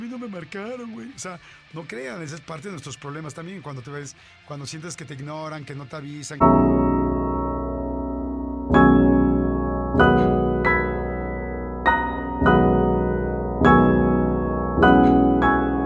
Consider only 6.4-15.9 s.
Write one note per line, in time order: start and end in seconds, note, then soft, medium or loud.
6.40 8.70 B1 soft
6.40 8.71 D#3 soft
6.40 8.72 G#3 soft
6.40 8.73 C#4 soft
6.40 8.75 F#4 soft
6.40 10.01 D#5 soft
6.40 8.70 E5 medium
6.40 8.75 G#5 medium
6.40 8.70 A#5 medium
6.40 10.00 B5 soft
6.40 8.70 C#6 medium
6.40 10.01 D#6 medium
6.40 8.73 E6 medium
8.70 9.92 B1 soft
8.70 9.93 D#3 soft
8.70 9.93 G#3 soft
8.70 9.94 C#4 soft
8.74 9.95 F#4 soft
8.74 9.95 G#5 medium
8.74 9.94 C#6 medium
8.74 9.95 E6 medium
8.74 9.98 G#6 medium
9.94 12.40 B1 soft
9.94 12.41 D#3 soft
9.94 12.42 G#3 soft
9.94 12.43 B3 soft
10.00 12.44 F#4 soft
10.00 10.62 F#5 medium
10.00 10.62 B5 medium
10.00 10.63 D#6 medium
10.00 10.66 F#6 medium
10.65 11.84 B5 medium
10.65 11.83 E6 medium
10.65 11.84 G#6 medium
10.65 11.87 B6 medium
11.86 12.43 A#5 medium
11.86 12.43 D#6 medium
11.86 12.43 F#6 medium
11.86 12.46 A#6 medium
12.41 13.59 B1 soft
12.41 13.60 D#3 soft
12.41 13.61 G#3 soft
12.45 13.61 B3 soft
12.45 13.62 F#4 soft
12.45 13.62 F#5 medium
12.45 13.62 B5 medium
12.45 13.61 D#6 medium
12.45 13.65 F#6 medium
13.61 14.76 B1 soft
13.61 14.77 D#3 soft
13.61 14.77 G#3 soft
13.61 14.78 B3 soft
13.61 14.82 G#6 medium
13.65 14.79 F#4 soft
13.65 14.79 G#5 medium
13.65 14.79 C#6 medium
13.65 14.79 E6 medium
14.77 15.86 B1 soft
14.77 15.86 E3 soft
14.77 15.86 G#3 soft
14.81 15.86 C#4 soft
14.81 15.86 F#4 soft
14.81 15.38 F#5 medium
14.81 15.38 B5 medium
14.81 15.37 D#6 medium
14.81 15.41 F#6 medium
15.42 15.86 G#5 medium
15.42 15.86 C#6 medium
15.42 15.86 E6 medium
15.42 15.86 G#6 medium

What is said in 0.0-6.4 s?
mí no me marcaron, güey. O sea, no crean, esa es parte de nuestros problemas también cuando te ves, cuando sientes que te ignoran, que no te avisan,